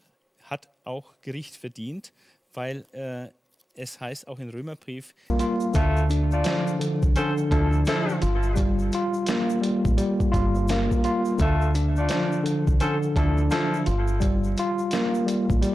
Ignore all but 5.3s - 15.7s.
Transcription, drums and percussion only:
5.39 closed hi-hat, shaker
5.60 shaker
5.74 kick, closed hi-hat, shaker
5.97 shaker
6.10 closed hi-hat, shaker
6.31 shaker
6.44 snare, closed hi-hat, shaker
6.67 shaker
6.81 closed hi-hat, shaker
7.03 kick, shaker
7.16 closed hi-hat, shaker
7.38 shaker
7.51 kick, closed hi-hat
7.73 shaker
7.85 snare, closed hi-hat, shaker
8.09 shaker
8.22 closed hi-hat, shaker
8.43 shaker
8.56 kick, closed hi-hat, shaker
8.79 shaker
8.92 closed hi-hat, shaker
9.14 shaker
9.26 snare, closed hi-hat, shaker
9.50 shaker
9.63 closed hi-hat
9.85 kick, shaker
9.98 closed hi-hat, shaker
10.20 kick, shaker
10.33 kick, closed hi-hat, shaker
10.55 shaker
10.68 snare, closed hi-hat, shaker
10.91 kick, shaker
11.04 closed hi-hat, shaker
11.25 shaker
11.38 kick, closed hi-hat, shaker
11.61 shaker
11.75 closed hi-hat, shaker
11.96 shaker
12.09 snare, closed hi-hat, shaker
12.32 shaker
12.46 closed hi-hat, shaker
12.67 kick, shaker
12.80 closed hi-hat, shaker
13.03 shaker
13.16 kick, closed hi-hat
13.37 shaker
13.50 snare, closed hi-hat, shaker
13.74 shaker
13.86 closed hi-hat, shaker
14.07 shaker
14.21 kick, closed hi-hat, shaker
14.44 shaker
14.57 closed hi-hat, shaker
14.78 shaker
14.91 snare, closed hi-hat, shaker
15.14 shaker
15.28 closed hi-hat, shaker
15.50 kick, shaker
15.63 closed hi-hat, shaker

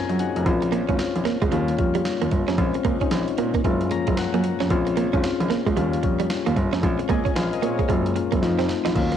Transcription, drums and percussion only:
0.09 closed hi-hat
0.19 closed hi-hat
0.36 closed hi-hat
0.46 kick, closed hi-hat
0.62 closed hi-hat
0.73 closed hi-hat
0.89 kick, closed hi-hat
0.99 snare, closed hi-hat
1.16 closed hi-hat
1.25 snare, closed hi-hat
1.42 kick, closed hi-hat
1.52 closed hi-hat
1.68 closed hi-hat
1.78 kick, closed hi-hat
1.95 closed hi-hat
2.05 snare, closed hi-hat
2.22 closed hi-hat
2.31 kick, closed hi-hat
2.48 snare, closed hi-hat
2.58 kick, closed hi-hat
2.74 closed hi-hat
2.85 kick, closed hi-hat
3.01 kick, closed hi-hat
3.11 snare, closed hi-hat
3.28 closed hi-hat
3.38 closed hi-hat
3.54 kick, closed hi-hat
3.65 kick, closed hi-hat
3.81 closed hi-hat
3.91 closed hi-hat
4.07 kick, closed hi-hat
4.17 snare, closed hi-hat
4.34 closed hi-hat
4.44 closed hi-hat
4.60 snare, closed hi-hat
4.70 kick, closed hi-hat
4.87 closed hi-hat
4.97 closed hi-hat
5.13 kick, closed hi-hat
5.23 snare, closed hi-hat
5.40 closed hi-hat
5.50 snare, closed hi-hat
5.67 kick, closed hi-hat
5.77 closed hi-hat
5.93 closed hi-hat
6.03 kick, closed hi-hat
6.20 closed hi-hat
6.30 snare, closed hi-hat
6.47 closed hi-hat
6.56 kick, closed hi-hat
6.73 snare, closed hi-hat
6.83 kick, closed hi-hat
6.99 closed hi-hat
7.10 kick, closed hi-hat
7.26 kick, closed hi-hat
7.36 snare, closed hi-hat
7.53 closed hi-hat
7.63 closed hi-hat
7.79 kick, closed hi-hat
7.89 kick, closed hi-hat
8.06 closed hi-hat
8.16 closed hi-hat
8.32 kick, closed hi-hat
8.43 snare, closed hi-hat
8.59 snare, closed hi-hat
8.69 snare, closed hi-hat
8.85 snare, closed hi-hat
8.95 kick, closed hi-hat, crash
9.12 closed hi-hat

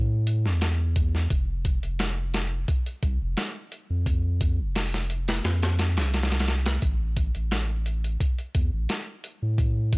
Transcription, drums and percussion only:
0.27 closed hi-hat
0.46 snare
0.61 snare, closed hi-hat
0.96 kick, closed hi-hat
1.15 snare
1.30 kick, closed hi-hat
1.65 kick, closed hi-hat
1.83 closed hi-hat
1.99 snare, closed hi-hat
2.34 snare, closed hi-hat
2.68 kick, closed hi-hat
2.86 closed hi-hat
3.03 kick, closed hi-hat
3.37 snare, closed hi-hat
3.72 closed hi-hat
4.06 kick, closed hi-hat
4.41 kick, closed hi-hat
4.75 snare, open hi-hat
4.94 snare
5.10 closed hi-hat
5.28 snare, closed hi-hat
5.44 snare, closed hi-hat
5.63 snare, closed hi-hat
5.79 snare, closed hi-hat
5.97 snare, closed hi-hat
6.14 snare, closed hi-hat
6.23 snare, closed hi-hat
6.32 snare, closed hi-hat
6.40 snare, closed hi-hat
6.48 snare, closed hi-hat
6.66 snare, closed hi-hat
6.82 kick, closed hi-hat
7.17 kick, closed hi-hat
7.35 closed hi-hat
7.51 snare, closed hi-hat
7.86 closed hi-hat
8.04 closed hi-hat
8.20 kick, closed hi-hat
8.38 closed hi-hat
8.55 kick, closed hi-hat
8.89 snare, closed hi-hat
9.24 closed hi-hat
9.58 kick, closed hi-hat
9.93 kick, closed hi-hat

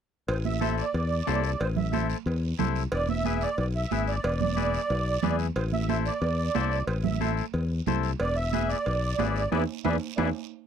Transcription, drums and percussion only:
0.28 cowbell, long guiro
0.45 high conga
0.61 high conga, short guiro
0.78 short guiro
0.94 cowbell, long guiro
1.27 high conga, low timbale, short guiro
1.44 short guiro
1.60 cowbell, long guiro
1.76 low conga
1.93 high conga, short guiro
2.10 short guiro
2.26 cowbell, long guiro
2.59 high conga, low conga, short guiro
2.75 short guiro
2.92 cowbell, long guiro
3.08 high conga
3.25 high conga, short guiro
3.41 short guiro
3.58 cowbell, long guiro
3.91 high conga, short guiro
4.07 short guiro
4.24 cowbell, long guiro
4.41 high conga, low conga
4.57 high conga, short guiro
4.74 short guiro
4.90 cowbell, long guiro
5.23 high conga, low conga, short guiro
5.39 short guiro
5.56 cowbell, long guiro
5.73 high conga
5.89 high conga, short guiro
6.06 short guiro
6.22 cowbell, long guiro
6.55 high conga, low timbale, short guiro
6.71 short guiro
6.87 cowbell, long guiro
7.04 high conga, low conga
7.21 high conga, short guiro
7.37 short guiro
7.53 cowbell, long guiro
7.86 high conga, low conga, short guiro
8.03 short guiro
8.20 cowbell, long guiro
8.53 high conga, short guiro
8.70 short guiro
8.86 cowbell, long guiro
9.19 high conga, low timbale, short guiro
9.36 short guiro
9.52 high conga, high timbale, long guiro
9.85 high conga, high timbale, long guiro
10.18 high conga, high timbale

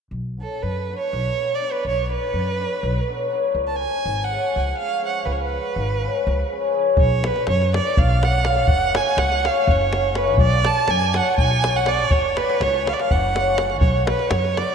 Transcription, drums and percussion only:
6.97 davul low
7.24 davul high
7.36 davul high
7.47 davul high
7.62 davul high
7.74 davul high
7.97 davul low
8.10 davul high
8.23 davul high
8.45 davul high
8.55 davul high
8.67 davul low
8.95 davul high
9.06 davul high
9.18 davul high
9.32 davul high
9.45 davul high
9.68 davul low
9.81 davul high
9.93 davul high
10.15 davul high
10.28 davul high
10.38 davul low
10.65 davul high
10.76 davul high
10.88 davul high
11.01 davul high
11.14 davul high
11.38 davul low
11.51 davul high
11.64 davul high
11.86 davul high
11.99 davul high
12.11 davul low
12.24 davul high
12.37 davul high
12.50 davul high
12.61 davul high
12.74 davul high
12.87 davul high
13.00 davul high
13.11 davul low
13.36 davul high
13.58 davul high
13.70 davul high
13.81 davul low
14.07 davul high
14.19 davul high
14.31 davul high
14.44 davul high
14.57 davul high

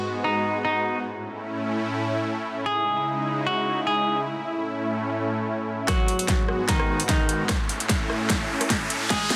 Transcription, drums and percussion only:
5.88 kick, cross-stick, snare, closed hi-hat
6.08 closed hi-hat
6.19 closed hi-hat
6.28 kick, snare, closed hi-hat
6.48 cross-stick
6.69 kick, snare, closed hi-hat
6.80 cross-stick
7.00 closed hi-hat
7.09 kick, snare, closed hi-hat
7.29 closed hi-hat
7.49 kick, cross-stick, snare, closed hi-hat
7.69 closed hi-hat
7.80 closed hi-hat
7.89 kick, snare, closed hi-hat
8.10 cross-stick
8.30 kick, snare, closed hi-hat
8.61 cross-stick, closed hi-hat
8.70 kick, snare, closed hi-hat
8.90 closed hi-hat
9.10 kick, snare, closed hi-hat
9.30 snare, closed hi-hat

